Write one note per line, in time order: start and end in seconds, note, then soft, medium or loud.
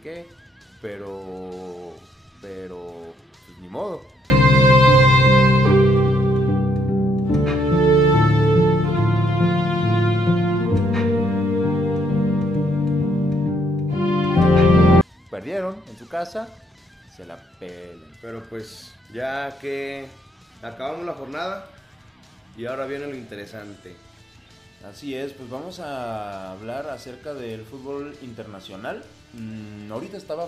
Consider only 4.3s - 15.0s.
4.30 5.63 C2 soft
4.30 7.32 C3 soft
4.30 6.37 D4 soft
4.30 4.86 G4 soft
4.30 5.64 C5 medium
4.47 5.10 G3 soft
4.47 5.65 E4 soft
4.87 5.51 G2 soft
4.87 6.47 G4 soft
5.26 5.91 G3 soft
5.26 6.07 G3 soft
5.66 6.31 G2 soft
5.66 7.70 E4 soft
5.66 6.48 G4 medium
6.07 6.72 G3 soft
6.07 6.87 G3 soft
6.48 7.13 G2 soft
6.48 7.33 G4 soft
6.88 7.29 G3 soft
6.88 7.32 G3 soft
7.29 8.93 D2 soft
7.29 10.75 D3 soft
7.29 8.93 A4 medium
7.71 8.38 F3 soft
7.71 8.95 E4 soft
8.13 8.80 A2 soft
8.13 9.81 F4 soft
8.54 9.22 F3 soft
8.54 9.38 A3 soft
8.96 9.65 A2 soft
8.96 10.75 E4 soft
8.96 10.72 F4 medium
9.39 10.09 F3 soft
9.39 10.24 A3 soft
9.82 10.53 A2 soft
9.82 10.75 F4 soft
10.26 10.72 F3 soft
10.26 10.75 A3 soft
10.71 14.39 G2 soft
10.71 12.51 G2 soft
10.71 13.43 A#3 medium
11.17 11.91 G3 soft
11.17 12.54 D4 soft
11.63 12.37 D3 soft
11.63 13.46 G4 soft
12.09 13.00 D3 soft
12.09 12.83 G3 soft
12.55 13.28 D3 soft
12.55 14.76 D4 soft
13.00 13.91 D3 soft
13.00 13.74 G3 soft
13.46 14.19 D3 soft
13.46 15.01 G4 soft
13.92 14.39 D3 soft
13.92 14.36 G3 soft
13.92 14.33 F4 soft
13.92 14.39 F4 soft
14.35 15.01 F1 soft
14.35 15.01 F2 soft
14.35 14.75 C4 soft
14.35 15.01 D4 soft
14.35 15.01 G4 soft
14.35 15.01 C5 soft
14.65 15.01 G3 soft
14.77 15.01 A#3 soft
14.77 15.01 D4 soft
14.93 15.01 E4 soft